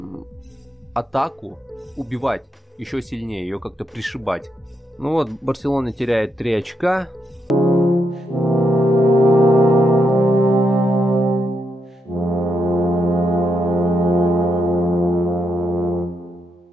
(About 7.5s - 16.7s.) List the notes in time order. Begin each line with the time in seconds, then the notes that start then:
Already playing: C#3 G#3
7.51 F3 F4
8.30 C3 E3 A#3 G4
9.18 E3
10.06 G3 C4
12.07 F2 F3 G#3 F4